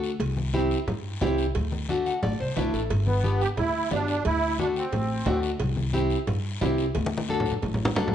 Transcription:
Already playing: D2 F#4 A4
0.04 short guiro
0.20 C2, cowbell, long guiro
0.37 high conga
0.54 C4 E4 G4, high conga, short guiro
0.71 short guiro
0.87 G2, cowbell, low conga, long guiro
1.21 C2 C4 E4 G4, high conga, low conga, low timbale, short guiro
1.38 short guiro
1.55 D2, cowbell, low conga, long guiro
1.72 high conga
1.89 A3 D4 F#4, high conga, short guiro
2.06 F#5, short guiro
2.22 A1 D5, cowbell, low conga, long guiro
2.40 C2 C5
2.56 B1 A3 D4 E4 B4, high conga, low timbale, short guiro
2.74 A1 A4, short guiro
2.90 G1, cowbell, low conga, long guiro
3.07 B3, high conga
3.24 B3 D4 G4, high conga, short guiro
3.40 G4, short guiro
3.57 D2 E4, cowbell, low conga, long guiro
3.91 G1 B3 D4 G4, high conga, low timbale, short guiro
4.08 short guiro
4.25 D2 E4, cowbell, low conga, long guiro
4.58 A3 D4 F#4, high conga, short guiro
4.76 C4, short guiro
4.92 A1, cowbell, low conga, long guiro
5.26 D2 A3 D4 F#4, high conga, low conga, low timbale, short guiro
5.43 short guiro
5.60 C2, cowbell, low conga, long guiro
5.77 high conga
5.93 C4 E4 G4, high conga, short guiro
6.11 short guiro
6.27 G2, cowbell, low conga, long guiro
6.61 C2 C4 E4 G4, high conga, low conga, low timbale, short guiro
6.78 short guiro
6.95 D2, cowbell, high conga, long guiro
7.06 high conga
7.18 high conga
7.29 D4 F#4 A4, high conga, short guiro
7.40 low conga
7.46 short guiro
7.52 low conga
7.62 A1, cowbell, low conga, long guiro
7.74 low conga
7.85 low conga
7.96 D2 D4 F#4 A4, low conga, low timbale, short guiro
8.08 low conga

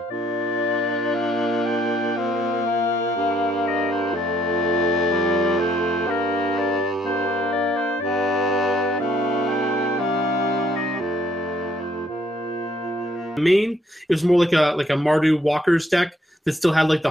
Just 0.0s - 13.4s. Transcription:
0.10 A#2 D4 F4 D5
1.14 A#3 F5
1.65 G5
2.16 C4 F5
2.66 A#3
3.16 G2 D4
3.67 D#5
3.92 C5
4.14 F2 A3 F4 D5
5.11 G3 F4
5.58 A3 C5
6.07 G2 A#3 D4 A#4
6.58 D5
7.05 A#3 D4 C5
7.52 D5
7.76 C5
8.00 G2 B3 D4 D5
8.50 B3
8.99 B2 A3 F5
9.48 G5
9.98 C3 G3 D#4 F5
10.75 D#5
11.00 F2 A3 F4 D5
11.80 C5
12.07 A#2 A#3 F4 C5
13.15 A#4

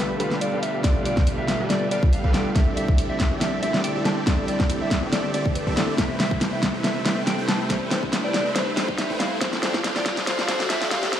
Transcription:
Already playing: G1 B2 D3 G3 A3 B3 F4 G4 A4 B4 E5, riser
0.00 B4
0.18 G1 D3 G3 A3 B3 F4 G4 A4 B4 F5, closed hi-hat
0.31 snare
0.41 D5, closed hi-hat
0.53 G1 G3 G4 A4 B4 F5
0.63 E5, closed hi-hat
0.82 G1 D3 G3 A3 B3 G4 A4 B4 D5 F5, kick, snare, closed hi-hat
0.86 F4
1.05 D5, closed hi-hat
1.17 G1 G3 G4 A4 B4 F5, kick, snare
1.27 closed hi-hat
1.38 E5
1.48 snare, closed hi-hat
1.60 G1 G3 G4 A4 B4 E5
1.70 D5, snare, closed hi-hat
1.91 G1 G3 G4 A4 B4 D5 F5, closed hi-hat
2.03 kick
2.13 F5, closed hi-hat
2.24 G1 G3 G4 A4 B4 F5, kick
2.33 D3 G3 A3 B3 F4 G5, snare, closed hi-hat
2.54 C2 D3 G3 C4 E4 G4 A4 D5 E5, kick, snare, closed hi-hat
2.77 E5, closed hi-hat
2.88 C2 C4 G4 A4 D5 E5, kick
2.98 closed hi-hat
3.10 E5
3.20 kick, snare, closed hi-hat
3.31 C2 C4 G4 A4 D5 E5
3.41 E5, snare, closed hi-hat
3.61 C2 D3 G3 A3 C4 G4 A4 D5 E5, closed hi-hat
3.65 E4
3.74 snare
3.84 G5, closed hi-hat
3.96 C2 C4 G4 A4 D5 E5
4.05 A5, snare, closed hi-hat
4.25 D3 G3 A3 C4 E4 G4 A4 D5 E5, kick, snare, closed hi-hat
4.48 D5, closed hi-hat
4.60 C2 C4 G4 A4 D5 E5, kick, snare
4.70 closed hi-hat
4.82 E5
4.91 kick, snare, closed hi-hat
5.03 C2 C4 G4 A4 D5 E5
5.13 D5, snare, closed hi-hat
5.34 C2 C4 G4 A4 D5 E5, closed hi-hat
5.46 kick
5.55 B4, closed hi-hat
5.67 C2 C4 G4 A4 D5 E5, kick
5.76 D3 G3 A3 C4 E4 A4, snare, closed hi-hat
5.96 C3 G3 A3 E4 G4 B4 C5 E5 G5, kick, snare, closed hi-hat
6.20 E5, snare, closed hi-hat
6.31 A1 A3 E4 B4 C5 G5, kick
6.41 snare, closed hi-hat
6.53 E5
6.63 kick, snare, closed hi-hat
6.74 A1 A3 E4 B4 C5 E5
6.84 E5, snare, closed hi-hat
7.04 A1 C3 G3 A3 B3 E4 B4 C5 E5 G5, snare, closed hi-hat
7.08 E4
7.27 G5, snare, closed hi-hat
7.38 A1 A3 E4 B4 C5 G5
7.48 A5, snare, closed hi-hat
7.68 C3 G3 A3 E4 B4 C5 G5, kick, snare, closed hi-hat
7.72 E4
7.91 C5, snare, closed hi-hat
8.03 A1 A3 E4 B4 C5 G5, kick
8.13 snare, closed hi-hat
8.24 D5
8.34 snare, closed hi-hat
8.46 A1 A3 E4 B4 C5 E5
8.55 C5, snare, closed hi-hat
8.77 A1 A3 E4 B4 C5 G5, snare, closed hi-hat
8.88 kick
8.98 E5, snare, closed hi-hat
9.10 A1 A3 E4 B4 C5 G5, kick
9.19 C3 G3 A3 B3 E4 F5, snare, closed hi-hat
9.39 D3 F3 A3 C4 F4 A4 C5 D5 G5, kick, snare, closed hi-hat
9.44 F4
9.53 snare
9.63 C5, snare, closed hi-hat
9.74 F3 F4 A4 D5 G5, kick, snare
9.84 snare, closed hi-hat
9.96 D5, snare
10.06 kick, snare, closed hi-hat
10.17 F1 F3 F4 A4 D5 F5, snare
10.27 C5, snare, closed hi-hat
10.39 snare
10.47 D3 F3 A3 C4 F4 A4 C5 D5 G5, snare, closed hi-hat
10.51 F4
10.60 snare
10.70 E5, snare, closed hi-hat
10.81 F3 F4 A4 D5 G5, snare
10.91 F5, snare, closed hi-hat
11.03 snare
11.11 D3 F3 A3 C4 F4 A4 D5 G5, kick, snare, closed hi-hat

